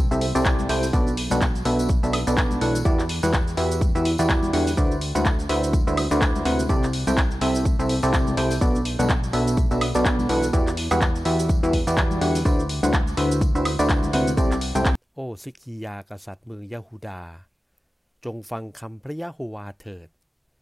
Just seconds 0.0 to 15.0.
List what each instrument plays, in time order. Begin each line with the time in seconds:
0.11 analog synth bass C2, fm electric piano C3 E4 G4 A4 C5 E5, tambourine, shaker
0.21 open hi-hat
0.35 analog synth bass C2, fm electric piano C3 E4 G4 A4 C5 D5, tambourine, shaker
0.45 kick, clap, tambourine, shaker
0.59 tambourine, high conga, shaker
0.69 analog synth bass C2, fm electric piano E4 G4 A4 C5 G5, open hi-hat
0.83 open hi-hat, tambourine, shaker
0.93 analog synth bass B1, fm electric piano B2 D4 F#4 A4 B4 D5, kick, tambourine, shaker
1.07 tambourine, shaker
1.17 open hi-hat
1.30 analog synth bass B1, fm electric piano B2 D4 F#4 A4 B4 F#5, tambourine, high conga, shaker
1.41 kick, clap, tambourine, shaker
1.55 tambourine, shaker
1.65 analog synth bass B1, fm electric piano B2 D4 F#4 A4 B4 E5, open hi-hat
1.79 tambourine, shaker
1.89 kick, tambourine, high conga, shaker
2.03 analog synth bass B1, fm electric piano B2 D4 F#4 A4 B4 E5, tambourine, shaker
2.13 open hi-hat, high woodblock
2.27 analog synth bass B1, fm electric piano B2 D4 F#4 A4 B4 D5, tambourine, shaker
2.37 kick, clap, tambourine, shaker
2.51 tambourine, high conga, shaker
2.61 analog synth bass B1, fm electric piano E3 D4 F#4 A4 B4 F#5, open hi-hat
2.75 tambourine, shaker
2.85 analog synth bass E2, fm electric piano E3 E4 F#4 G4 B4 D5, kick, tambourine, shaker
2.99 clap, tambourine, shaker
3.09 open hi-hat
3.23 analog synth bass E2, fm electric piano E3 E4 F#4 G4 B4 F#5, tambourine, high conga, shaker
3.33 kick, clap, tambourine, shaker
3.47 tambourine, shaker
3.57 analog synth bass E2, fm electric piano E3 E4 F#4 G4 B4 E5, open hi-hat
3.71 tambourine, shaker
3.81 kick, tambourine, high conga, shaker
3.95 analog synth bass E2, fm electric piano E3 E4 F#4 G4 B4 E5, tambourine, shaker
4.05 open hi-hat
4.18 analog synth bass E2, fm electric piano E3 E4 F#4 G4 B4 D5, tambourine, shaker
4.29 kick, clap, tambourine, shaker
4.43 tambourine, high conga, shaker
4.53 analog synth bass E2, fm electric piano D3 E4 F#4 G4 B4 F#5, open hi-hat
4.67 open hi-hat, tambourine, shaker
4.77 analog synth bass D2, fm electric piano D3 E4 F#4 B4 C5 D5, kick, tambourine, shaker
4.91 tambourine, shaker
5.01 open hi-hat
5.15 analog synth bass D2, fm electric piano D3 E4 F#4 B4 C5 F#5, tambourine, high conga, shaker
5.25 kick, clap, tambourine, shaker
5.39 tambourine, shaker
5.49 analog synth bass D2, fm electric piano D3 E4 F#4 B4 C5 E5, open hi-hat
5.64 tambourine, shaker
5.73 kick, tambourine, high conga, shaker
5.87 analog synth bass D2, fm electric piano D3 E4 F#4 B4 C5 E5, tambourine, shaker
5.97 open hi-hat, high woodblock
6.11 analog synth bass D2, fm electric piano D3 E4 F#4 B4 C5 D5, tambourine, shaker
6.21 kick, clap, tambourine, shaker
6.35 tambourine, high conga, shaker
6.45 analog synth bass D2, fm electric piano C3 E4 F#4 B4 C5 F#5, open hi-hat
6.59 tambourine, shaker
6.69 analog synth bass C2, fm electric piano C3 E4 G4 A4 C5 D5, kick, tambourine, shaker
6.83 clap, tambourine, shaker
6.93 open hi-hat
7.07 analog synth bass C2, fm electric piano C3 E4 G4 A4 C5 G5, tambourine, high conga, shaker
7.17 kick, clap, shaker
7.31 tambourine, shaker
7.41 analog synth bass C2, fm electric piano C3 E4 G4 A4 C5 E5, open hi-hat
7.55 tambourine, shaker
7.65 kick, tambourine, high conga, shaker
7.79 analog synth bass C2, fm electric piano C3 E4 G4 A4 C5 E5, tambourine, shaker
7.89 open hi-hat
8.02 analog synth bass C2, fm electric piano C3 E4 G4 A4 C5 D5, tambourine, shaker
8.13 kick, clap, tambourine, shaker
8.27 tambourine, high conga, shaker
8.37 analog synth bass C2, fm electric piano E4 G4 A4 C5 G5, open hi-hat
8.50 open hi-hat, tambourine, shaker
8.61 analog synth bass B1, fm electric piano B2 D4 F#4 A4 B4 D5, kick, shaker
8.75 tambourine, shaker
8.85 open hi-hat
8.99 analog synth bass B1, fm electric piano B2 D4 F#4 A4 B4 F#5, tambourine, high conga, shaker
9.09 kick, clap, tambourine, shaker
9.23 tambourine, shaker
9.33 analog synth bass B1, fm electric piano B2 D4 F#4 A4 B4 E5, open hi-hat
9.47 tambourine, shaker
9.57 kick, tambourine, high conga, shaker
9.71 analog synth bass B1, fm electric piano B2 D4 F#4 A4 B4 E5, tambourine, shaker
9.81 open hi-hat, high woodblock
9.94 analog synth bass B1, fm electric piano B2 D4 F#4 A4 B4 D5, tambourine, shaker
10.05 kick, clap, tambourine, shaker
10.19 tambourine, high conga, shaker
10.29 analog synth bass B1, fm electric piano E3 D4 F#4 A4 B4 F#5, open hi-hat
10.42 tambourine, shaker
10.53 analog synth bass E2, fm electric piano E3 E4 F#4 G4 B4 D5, kick, tambourine, shaker
10.67 clap, tambourine, shaker
10.77 open hi-hat
10.91 analog synth bass E2, fm electric piano E3 E4 F#4 G4 B4 F#5, tambourine, high conga, high woodblock, shaker
11.01 kick, clap, tambourine, shaker
11.15 tambourine, shaker
11.25 analog synth bass E2, fm electric piano E3 E4 F#4 G4 B4 E5, open hi-hat
11.39 tambourine, shaker
11.49 kick, tambourine, high conga, shaker
11.63 analog synth bass E2, fm electric piano E3 E4 F#4 G4 B4 E5, tambourine, shaker
11.73 kick, open hi-hat
11.87 analog synth bass E2, fm electric piano E3 E4 F#4 G4 B4 D5, tambourine, shaker
11.97 kick, clap, tambourine, shaker
12.11 tambourine, high conga, shaker
12.21 analog synth bass E2, fm electric piano D3 E4 F#4 G4 B4 F#5, open hi-hat
12.35 open hi-hat, tambourine, shaker
12.45 analog synth bass D2, fm electric piano D3 E4 F#4 B4 C5 D5, kick, tambourine, shaker
12.59 tambourine, shaker
12.69 open hi-hat
12.83 analog synth bass D2, fm electric piano D3 E4 F#4 B4 C5 F#5, tambourine, high conga, shaker
12.93 kick, clap, tambourine, shaker
13.07 tambourine, shaker
13.17 analog synth bass D2, fm electric piano D3 E4 F#4 B4 C5 E5, open hi-hat
13.31 tambourine, shaker
13.40 kick, tambourine, high conga, shaker
13.55 analog synth bass D2, fm electric piano D3 E4 F#4 B4 C5 E5, tambourine, shaker
13.65 open hi-hat, high woodblock
13.79 analog synth bass D2, fm electric piano D3 E4 F#4 B4 C5 D5, tambourine, shaker
13.89 kick, clap, tambourine, shaker
14.03 tambourine, high conga, shaker
14.13 analog synth bass D2, fm electric piano C3 E4 F#4 B4 C5 F#5, open hi-hat
14.27 tambourine, shaker
14.37 analog synth bass C2, fm electric piano C3 E4 G4 A4 C5 D5, kick, tambourine, shaker
14.51 clap, tambourine, shaker
14.61 open hi-hat
14.75 analog synth bass C2, fm electric piano C3 E4 G4 A4 C5 G5, tambourine, high conga, shaker
14.85 kick, clap, tambourine, shaker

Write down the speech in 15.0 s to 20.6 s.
โอ้ซิกิยากษัตริย์เมืองยะฮูดาจงฟังคำพระยะโฮวาเถิด